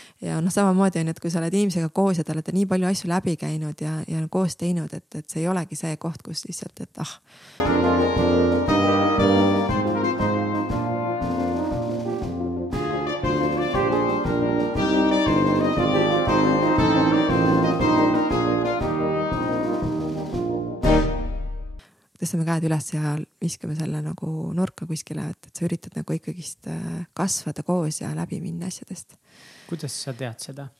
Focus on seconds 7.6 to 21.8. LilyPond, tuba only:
\new Staff \with { instrumentName = "Tuba" } { \clef bass \time 6/8 \key ees \major \tempo 4. = 118 f,4. f,4. | g,4. g,4. | aes,4. aes,4. | bes,4. f,4. |
bes,4. f,4. | d,4. d,4. | bes,,4. bes,,4. | c,4. g,,4. |
aes,,4. aes,,4. | a,,4. a,,4. | bes,,4. bes,,4. | ees,4. bes,,4. |
ees,4. bes,,4. | ees,8 r2 r8 | }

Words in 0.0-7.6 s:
ja noh, samamoodi on ju, et kui sa oled inimesega koos ja te olete nii palju asju läbi käinud ja, ja koos teinud, et, et see ei olegi see koht, kus lihtsalt, et ah